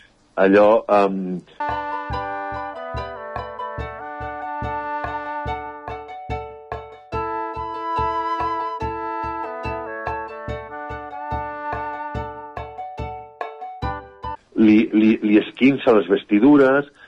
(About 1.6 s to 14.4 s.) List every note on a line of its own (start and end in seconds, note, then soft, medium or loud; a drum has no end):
1.60 2.12 D4 loud
1.60 2.13 A5 loud
1.69 1.91 B4 medium
1.69 1.91 D5 medium
1.69 1.90 G5 medium
1.69 1.91 B5 medium
1.69 bombo rim medium
1.69 bombo low medium
1.92 2.12 B4 soft
1.92 2.12 D5 soft
1.92 2.12 B5 soft
2.10 2.74 D4 medium
2.10 2.54 G4 medium
2.10 2.53 B4 medium
2.10 2.73 G5 medium
2.10 2.53 G5 medium
2.10 2.54 B5 medium
2.10 bombo low medium
2.14 2.53 D5 medium
2.52 2.75 B4 medium
2.52 2.75 D5 medium
2.52 2.74 G5 medium
2.52 bombo low soft
2.56 2.74 B5 medium
2.73 3.18 B3 medium
2.73 2.96 B4 soft
2.73 2.96 D5 soft
2.73 3.18 E5 medium
2.73 2.96 B5 medium
2.94 3.38 G4 medium
2.94 3.37 B4 medium
2.94 3.37 D5 medium
2.94 3.36 G5 medium
2.94 3.37 B5 medium
2.94 bombo low medium
3.16 3.58 A3 medium
3.16 3.57 D5 medium
3.36 3.58 B4 medium
3.36 3.58 D5 medium
3.36 3.58 G5 medium
3.36 3.58 B5 medium
3.36 bombo rim medium
3.36 bombo low medium
3.58 4.02 A3 medium
3.58 3.79 B4 soft
3.58 4.01 D5 medium
3.58 3.78 D5 soft
3.58 3.79 B5 soft
3.78 4.20 A4 medium
3.78 4.20 D5 medium
3.78 4.21 F#5 medium
3.78 bombo low medium
3.99 4.43 D4 medium
3.99 4.43 F#5 medium
4.20 4.41 A4 medium
4.20 4.42 D5 medium
4.20 4.41 F#5 medium
4.20 bombo low soft
4.41 6.10 D4 medium
4.41 4.62 D5 soft
4.41 4.62 F#5 medium
4.41 6.09 A5 loud
4.62 5.05 A4 medium
4.62 5.05 D5 medium
4.62 5.05 F#5 medium
4.62 bombo low medium
5.04 5.26 A4 medium
5.04 5.26 D5 medium
5.04 5.24 F#5 medium
5.04 bombo rim soft
5.04 bombo low medium
5.26 5.46 D5 soft
5.26 5.46 F#5 soft
5.45 5.88 A4 medium
5.45 5.88 D5 medium
5.45 5.89 F#5 loud
5.45 bombo low medium
5.88 6.09 A4 medium
5.88 6.09 D5 medium
5.88 6.07 F#5 medium
5.88 bombo rim soft
5.88 bombo low soft
6.08 6.29 D5 soft
6.08 6.29 F#5 medium
6.29 6.70 A4 medium
6.29 6.71 D5 medium
6.29 6.72 F#5 medium
6.29 bombo low medium
6.72 6.93 A4 medium
6.72 6.92 D5 medium
6.72 6.91 F#5 medium
6.72 bombo rim medium
6.72 bombo low soft
6.92 7.12 D5 soft
6.92 7.12 F#5 medium
7.12 7.53 E4 medium
7.12 7.52 E4 medium
7.12 7.53 A4 medium
7.12 7.55 C#5 medium
7.12 7.52 E5 medium
7.12 7.54 A5 medium
7.12 7.52 A5 loud
7.12 bombo low medium
7.54 7.75 E4 medium
7.54 8.78 E4 loud
7.54 7.74 A4 medium
7.54 7.74 E5 medium
7.54 7.73 A5 medium
7.54 8.77 B5 loud
7.54 bombo low soft
7.74 7.96 E4 soft
7.74 7.96 A4 medium
7.74 7.96 A5 medium
7.96 8.37 E4 medium
7.96 8.38 A4 medium
7.96 8.38 C#5 medium
7.96 8.37 E5 medium
7.96 8.38 A5 medium
7.96 bombo low medium
8.38 8.60 E4 medium
8.38 8.59 A4 medium
8.38 8.59 E5 medium
8.38 8.59 A5 medium
8.38 bombo rim medium
8.38 bombo low soft
8.60 8.79 E4 soft
8.60 8.79 A4 soft
8.60 8.80 A5 soft
8.80 9.22 E4 medium
8.80 9.47 E4 medium
8.80 9.22 A4 medium
8.80 9.22 C#5 medium
8.80 9.21 E5 medium
8.80 9.23 A5 medium
8.80 9.46 A5 loud
8.80 bombo low medium
9.23 9.42 E4 medium
9.23 9.42 A4 medium
9.23 9.43 E5 medium
9.23 9.42 A5 medium
9.23 bombo low soft
9.43 9.88 B3 medium
9.43 9.62 E4 soft
9.43 9.63 A4 soft
9.43 9.88 E5 medium
9.43 9.63 A5 medium
9.63 10.05 E4 medium
9.63 10.06 A4 medium
9.63 10.06 C#5 medium
9.63 10.04 E5 medium
9.63 10.06 A5 medium
9.63 bombo low medium
9.87 10.28 A3 medium
9.87 10.28 C#5 medium
10.06 10.27 E4 medium
10.06 10.27 A4 medium
10.06 10.27 E5 medium
10.06 10.27 A5 medium
10.06 bombo rim medium
10.06 bombo low medium
10.28 10.67 A3 medium
10.28 10.48 E4 soft
10.28 10.47 A4 soft
10.28 10.67 D5 medium
10.28 10.48 A5 medium
10.48 10.88 A4 medium
10.48 10.89 D5 medium
10.48 10.90 F#5 medium
10.48 bombo low medium
10.70 11.08 D4 medium
10.70 11.09 F#5 medium
10.89 11.10 A4 medium
10.89 11.11 D5 medium
10.89 11.09 F#5 medium
10.89 bombo low medium
11.11 12.74 D4 medium
11.11 11.30 D5 soft
11.11 11.30 F#5 medium
11.11 12.74 A5 medium
11.31 11.71 A4 medium
11.31 11.73 D5 medium
11.31 11.73 F#5 medium
11.31 bombo low medium
11.72 11.94 A4 medium
11.72 11.93 D5 medium
11.72 11.92 F#5 medium
11.72 bombo rim medium
11.72 bombo low medium
11.93 12.14 D5 soft
11.93 12.14 F#5 soft
12.14 12.55 A4 medium
12.14 12.56 D5 medium
12.14 12.56 F#5 medium
12.14 bombo low medium
12.56 12.77 A4 medium
12.56 12.78 D5 medium
12.56 12.77 F#5 medium
12.56 bombo rim soft
12.56 bombo low medium
12.78 12.96 D5 soft
12.78 12.97 F#5 medium
12.97 13.39 A4 medium
12.97 13.40 D5 medium
12.97 13.40 F#5 medium
12.97 bombo low medium
13.41 13.61 A4 medium
13.41 13.61 D5 medium
13.41 13.60 F#5 medium
13.41 bombo rim medium
13.61 13.81 D5 soft
13.61 13.82 F#5 medium
13.82 13.99 D4 medium
13.82 14.23 G4 medium
13.82 14.22 B4 medium
13.82 14.22 D5 medium
13.82 13.91 G5 loud
13.82 14.22 G5 medium
13.82 14.23 B5 medium
13.82 bombo low medium
14.23 14.36 D4 loud
14.23 14.36 B4 medium
14.23 14.36 D5 medium
14.23 14.36 G5 medium
14.23 14.36 A5 loud
14.23 14.36 B5 medium
14.23 bombo low medium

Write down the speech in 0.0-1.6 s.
allò um,